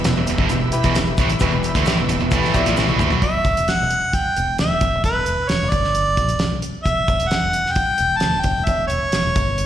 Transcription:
Already playing: E4 G4 B4 E5
0.04 E1 E2 B2, snare, closed hi-hat, shaker
0.15 E1 E2 B2, shaker
0.27 E1 E2 B2, closed hi-hat, shaker
0.38 G1 G2 D3, kick
0.49 E1 E2 B2, closed hi-hat, shaker
0.72 E4 G4 B4, closed hi-hat, shaker
0.83 E1 E2 B2, kick, closed hi-hat, shaker
0.95 E1 E2 B2, snare, closed hi-hat, shaker
1.06 shaker
1.17 A1 A2 E3, kick, closed hi-hat, shaker
1.29 muted overdriven electric guitar stroke, muted distorted electric guitar stroke, muted fingered electric bass stroke, closed hi-hat
1.40 E1 E2 B2 E4 G4 B4, kick, closed hi-hat, shaker
1.51 E1 E2 B2, shaker
1.63 closed hi-hat, shaker
1.74 D2 D3 A3, kick, closed hi-hat, shaker
1.85 A1 A2 E3, snare, closed hi-hat, shaker
1.98 E1 E2 B2, shaker
2.08 E1 E2 B2, closed hi-hat, shaker
2.19 E1 E2 B2, shaker
2.31 A1 A2 E3 A3, kick, closed hi-hat, shaker
2.43 snare, shaker
2.54 B1 B2 F#3 E4 G4 D5 E5, kick, closed hi-hat, shaker
2.65 A#1 A#2 F3, closed hi-hat, shaker
2.76 A1 A2 E3 B5, snare, shaker
2.87 B1 B2 F#3, high tom, shaker
2.99 D2 D3 A3, mid tom, shaker
3.10 B1 B2 F#3, floor tom, shaker
3.22 E1 E5, kick, closed hi-hat
3.45 G1, kick, closed hi-hat
3.57 E1, closed hi-hat
3.68 F#5, snare, closed hi-hat
3.81 E1
3.90 closed hi-hat
4.13 G5, kick, closed hi-hat
4.37 E1, closed hi-hat
4.58 D2 E5, snare, closed hi-hat
4.72 E1
4.81 G1, kick, closed hi-hat
4.95 E1
5.04 E1 B4, kick, closed hi-hat
5.26 E1, closed hi-hat
5.41 muted fingered electric bass stroke
5.48 E1 C#5, snare, closed hi-hat
5.63 E1
5.70 G1 D5, kick, closed hi-hat
5.84 snare
5.95 closed hi-hat
6.17 A#1, kick, closed hi-hat
6.29 E1, closed hi-hat
6.39 B1, snare, closed hi-hat
6.62 closed hi-hat
6.83 E1 E5, kick, closed hi-hat
7.08 G1, kick, closed hi-hat
7.20 E1, closed hi-hat
7.28 F#5, snare, closed hi-hat
7.43 E1
7.53 closed hi-hat
7.66 snare
7.72 G5, closed hi-hat
7.76 kick
7.98 E1, closed hi-hat
8.17 A5, closed hi-hat
8.21 D2, snare
8.34 E1
8.41 G1 G5, kick, closed hi-hat
8.58 E1
8.65 E1 E5, kick, closed hi-hat
8.87 E1 C#5, closed hi-hat
9.03 muted fingered electric bass stroke
9.12 E1, snare, closed hi-hat
9.25 E1
9.36 G1, kick, closed hi-hat
9.58 closed hi-hat

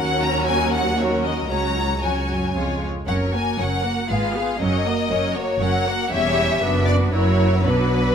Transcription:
Already playing: D#2 F#3 C#4 F#4 A#4 F#5
0.21 A#5
0.46 G#5
0.72 F#5
0.97 F#3 C#4 F#4 A#4 C#5
1.24 D#5
1.49 C#2 F#3 C#4 F#4 C#5 A#5
2.01 F2 F#3 C#4 F#4 C#5 G#5
2.28 F#2
2.54 C#2 F2 G#3 C#4 F4 C#5
3.06 F#1 F#2 F#3 C#4 A#4 C#5 F#5
3.33 A#3 F#4 A#4 G#5
3.58 F#1 F#2 F#3 C#4 A#4 C#5 F#5
3.84 A#3 F#4 A#4
4.09 G#1 G#2 G#3 F4 G#4 B4 F5
4.35 B3 F4 G#4
4.60 F#1 F#2 F#3 C#4 A#4 C#5 D#5
4.85 A#3 F#4 A#4
5.09 F#1 F#2 F#3 C#4 A#4 C#5
5.35 A#3 F#4 A#4 C#5
5.60 F#1 F#2 F#3 C#4 A#4 C#5 F#5
5.86 A#3 F#4 A#4
6.10 E1 E2 G3 C#4 G4 C#5 E5
6.61 F#1 F#2 B3 D4 F#4 B4
6.87 D5
7.12 F#1 F#2 F#3 E4 F#4 A#4 C#5
7.63 B1 B2 F#3 D4 F#4 B4

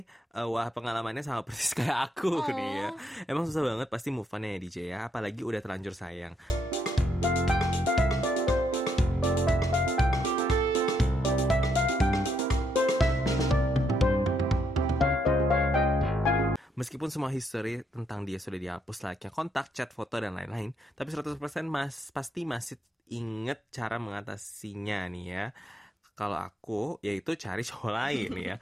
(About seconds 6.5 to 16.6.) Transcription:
Already playing: D5
6.72 D4 F4 G4, closed hi-hat
6.86 cross-stick, closed hi-hat
6.98 F1, kick, closed hi-hat
7.22 C4 F4 A4 F5, closed hi-hat
7.35 C4 F4 A4, closed hi-hat
7.48 G5, kick, closed hi-hat
7.61 cross-stick
7.73 closed hi-hat
7.86 C4 F4 A4 F5, closed hi-hat
7.98 C2 E5, kick, closed hi-hat
8.11 cross-stick
8.23 C4 F4 A4 D5, closed hi-hat
8.36 C4 F4 G4, closed hi-hat
8.47 C5, kick, cross-stick, closed hi-hat
8.73 C4 F4 A4, closed hi-hat
8.87 cross-stick, closed hi-hat
8.98 F1, kick, closed hi-hat
9.23 C4 F4 A4 D5, closed hi-hat
9.37 C4 F4 A4, closed hi-hat
9.47 E5, kick, closed hi-hat
9.62 cross-stick
9.73 F5, closed hi-hat
9.87 C4 F4 A4, closed hi-hat
9.98 C2 G5, kick, closed hi-hat
10.13 cross-stick
10.24 C4 F4 G4 A4, closed hi-hat
10.38 C4 F4 A4, closed hi-hat
10.50 A4, kick, cross-stick, closed hi-hat
10.75 C4 F4 A4, closed hi-hat
10.88 cross-stick, closed hi-hat
11.00 C2, kick, closed hi-hat
11.25 C4 E4 G4 D5, closed hi-hat
11.38 C4 E4 G4, closed hi-hat
11.50 E5, kick, closed hi-hat
11.63 cross-stick
11.75 F5, closed hi-hat
11.88 C4 E4 G4, closed hi-hat
12.00 G2 G5, kick, closed hi-hat
12.13 cross-stick
12.25 C4 E4 G4, closed hi-hat
12.39 C4 E4 A#4, closed hi-hat
12.50 kick, cross-stick, closed hi-hat
12.75 C4 E4 A4 C5, closed hi-hat
12.89 cross-stick, closed hi-hat
13.01 C2 E5, kick, snare
13.26 C4 E4 A#4, snare
13.39 C4 E4 A#4, snare
13.51 D5, kick, high tom
13.76 high tom
13.89 C4 E4 G4, mid tom
14.01 G2 C5, kick, mid tom
14.26 C4 E4 G4, mid tom
14.39 C4 E4 G4, mid tom
14.51 kick, mid tom
14.76 C4 E4 G4, floor tom
14.89 floor tom
15.01 C#2 C#5 F5
15.25 C#2 C#4 F4 G#4 C5 D#5
15.40 C#4 F4 G#4
15.50 C#5 F5
15.74 C#4 F4 G#4 D#5 G5
16.01 G#1
16.25 C#4 F4 G#4 F5 G#5
16.39 C#4 F4 G#4

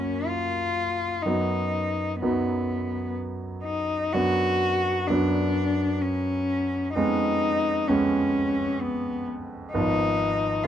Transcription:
Already playing: F#2 A#3 C#4 F#4
0.27 F4
1.22 F#2 B3 D#4
1.26 F#3 D#4
2.21 F#2 F#3 B3 D#4
3.64 D#4
4.13 F#2 F#3 B3 D4 F#4
5.07 F#2 F#3 B3 D4
6.01 C#4
6.94 F2 G#3 B3 C#4 D#4
7.88 F2 G#3 B3 C#4
8.81 B3
9.73 G#1 F3 B3 D#4 F4
10.63 F4

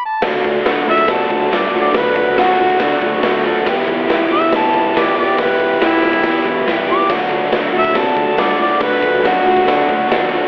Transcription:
0.05 A5
0.22 D2 D3 F#3 A3, kick, snare, crash
0.26 D4 F#4
0.44 D2, kick
0.64 D2 D3 F#3 A3 D4 F#4, snare, open hi-hat
0.87 D2 D4 F#4
0.91 A3 E5
0.98 kick
1.08 C3 F#3 A3 D4 F#4, kick, snare, open hi-hat
1.12 A5
1.30 D2, kick
1.51 G2 F#3 A3 D4 F#4 D5, snare, open hi-hat
1.74 A2 A3 D4 F#4
1.81 D5
1.92 D2 D3 F#3 A3 D4 F#4, kick, snare, open hi-hat
1.97 B4
2.16 D2, kick
2.37 F#2 D3 F#3 A3 D4 F#4, snare, open hi-hat
2.59 D2 A3 D4 F#4
2.70 kick
2.79 D3 F#3 A3 D4 F#4, kick, snare, open hi-hat
3.02 D2, kick
3.23 D2 F#3 A3 D4 F#4, snare, open hi-hat
3.45 A3 D4 F#4
3.66 E1 E3 B3 E4 G4, kick, snare, crash
3.88 E1, kick
4.08 E1 E3 B3 E4, snare, open hi-hat
4.12 G4
4.30 E1 B3 E4 G4 E5
4.42 kick
4.52 D2 E3 B3 E4, kick, snare, open hi-hat
4.56 G4 A5
4.74 E1, kick
4.94 A1 E3 B3 E4 G4, snare, open hi-hat
4.99 D5
5.16 B1 B3 E4 G4 D5
5.38 E1 E3 B3 E4 G4 B4, kick, snare, open hi-hat
5.59 E1, kick
5.80 G1 E3 B3 E4 G4, snare, open hi-hat
5.85 E4
6.02 E1 B3 E4 G4
6.13 kick
6.23 E2 E3 B3 E4 G4, kick, snare, open hi-hat
6.45 E1, kick
6.66 C2 E3 B3 E4 G4, snare, open hi-hat
6.87 B3 E4 G4 D6
7.09 D2 D3 F#3 A3 D4 F#4, kick, snare, crash
7.30 D2, kick
7.52 D2 D3 F#3 A3 D4 F#4, snare, open hi-hat
7.73 D2 A3 D4 F#4
7.79 E5
7.84 kick
7.94 C3 F#3 A3 D4 F#4 A5, kick, snare, open hi-hat
8.16 D2, kick
8.36 G2 F#3 A3 D4 F#4 D5, snare, open hi-hat
8.59 A2 A3 D4 F#4 D5
8.79 D2 D3 F#3 A3 D4 F#4 B4, kick, snare, open hi-hat
9.03 D2, kick
9.23 F#2 D3 F#3 A3 D4 F#4, snare, open hi-hat
9.27 F#4
9.43 D2 A3 D4 F#4
9.57 kick
9.64 D3 F#3 A3 D4 F#4, kick, open hi-hat
9.68 snare
9.89 D2, kick
10.08 D#2 F#3 A3 D4 F#4, snare, open hi-hat
10.29 A3 D4 F#4

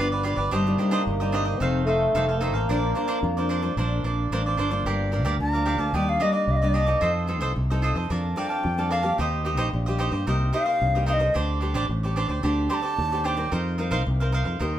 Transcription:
Already playing: G1
0.00 D3 F3 B3 D4
0.12 G4 B4 D5
0.23 F3 B3 D4 F4 G4 B4 D5
0.36 G1 G4 B4 D5
0.51 G1 C3 G3 A#3 C4 D4 D#4 G4 C5 D#5
0.67 G3 C4 D#4
0.78 G3 C4 D4 D#4 G4 C5 D#5
0.91 D4 G4 C5 D#5
1.07 G1 C3
1.20 G3 C4 D#4 G4 C5 D#5
1.32 D4 G4 C5 D#5
1.45 G4 C5 D#5
1.59 F1 F2 D#3 A3 C4 D#4 A4 C5 F5
1.85 A3 D#4 A4 C5 F5
2.15 F1 C3 D#3 A3 C4 D#4 A4 C5 F5
2.28 A4 C5 F5
2.40 D#3 A3 A#3 C4 D#4 A4 C5 F5
2.54 A1 A4 C5 F5
2.69 A#1 A#2 F3 C4 D4 A#4 C5 D5
2.95 F3 C4 D4 A#4 C5 D5
3.08 D4 A#4 C5 D5
3.23 F2 F3
3.37 F3 C4 D4 A#4 C5 D5
3.49 D4 A#4 C5 D5
3.62 F3 C4 D4 A#4 C5 D5
3.77 A#1 A#2 F3 C4 D4 A#4 C5 D5
4.03 A#1 D4 A#4 C5 D5
4.31 A1 F3 C4 D4 A#4 C5 D5
4.46 A#4 C5 D5
4.57 G1 F3 C4 D4 A#4 C5 D5
4.71 F3 A#3 D4 A#4 C5 D5
4.85 G1 G2 G4 A#4 D5 F5
5.12 F3 A#3 D4 G4 A#4 D5 F5
5.24 D2 G4 A#4 D5 F5
5.39 D2 D3 A#5
5.53 F3 A#3 D4 A#4 D5 F5
5.65 G4 A#4 D5 F5
5.78 D2 A#4 D5 F5 A5
5.93 D#2 D#3 G3 A#3 D4 G4 D5 D#5 G5
6.09 F5
6.20 G3 A#3 D4 G4 D5 D#5
6.32 G4 D5 D#5
6.47 C2 A#2 F5
6.56 D#5
6.62 G3 A#3 D4 G4 D5 D#5
6.68 D5
6.73 D4 G4 D5 D#5
6.86 C4 D#4 G4 A4 D5 D#5
7.01 F2 F3 F4 A4 C5 D#5
7.27 C4 D#4 F4 A4 C5 D#5
7.41 C2 F4 A4 C5 D#5
7.56 C2 C3
7.70 C4 D#4 A4 C5 D#5
7.82 F4 A4 C5 D#5
7.95 F2 A4 C5 D#5
8.10 F2 F3 C4 D4 A4 A#4 D5 F5 A5
8.36 C4 D4 A4 A#4 D5 F5 G5 A5
8.49 D5 F5 A5
8.63 F2 F3
8.78 C4 D4 A4 D5 F5 A5
8.91 A#4 D5 F5 A5
9.02 A#3 C4 G4 D5 F5 A5
9.18 D#2 D#3 D#4 G4 C5 D#5
9.45 A#3 C4 D#4 G4 C5 D#5
9.57 A#1 D#4 G4 C5 D#5
9.73 A#1 A#2
9.86 A#3 C4 G4 C5 D#5
9.99 D#4 G4 C5 D#5
10.11 G2 G4 C5 D#5
10.27 C2 C3 A#3 D#4 G4 A#4 C5 D#5
10.53 A#3 D#4 G4 A#4 C5 D#5 F5
10.66 A#4 C5 D#5
10.81 C2 G2
10.95 A#3 D#4 G4 A#4 C5 D#5
11.06 D#4 A#4 C5 D#5 F5
11.13 D#5
11.19 C4 G4 A4 A#4 C5 D#5
11.34 D2 D3 D4 G4 C5 D5
11.61 C4 D4 G4 A4 C5 D5
11.74 A1 D4 G4 C5 D5
11.89 A1 A2
12.03 C4 G4 A4 C5 D5
12.16 D4 G4 C5 D5
12.28 D2 G4 C5 D5
12.43 D2 D3 C4 D4 G4 A4 C5 D5
12.69 C4 D4 G4 A4 C5 D5 C6
12.74 A5
12.82 G4 C5 D5
12.98 D#2 A2
13.12 C4 G4 A4 C5 D5
13.24 D4 G4 C5 D5 G5
13.36 C4 D#4 G4 A#4 C5 D5
13.52 F2 F3 D#4 A#4 C5 F5
13.78 C4 D#4 A#4 C5 F5
13.91 C2 D#4 A#4 C5 F5
14.06 C2 C3
14.20 C4 D#4 A#4 C5 F5
14.32 D#4 A#4 C5 F5
14.44 F2 A#4 C5 F5
14.59 D#2 D#3 C4 D#4 G4 A#4 C5 D#5

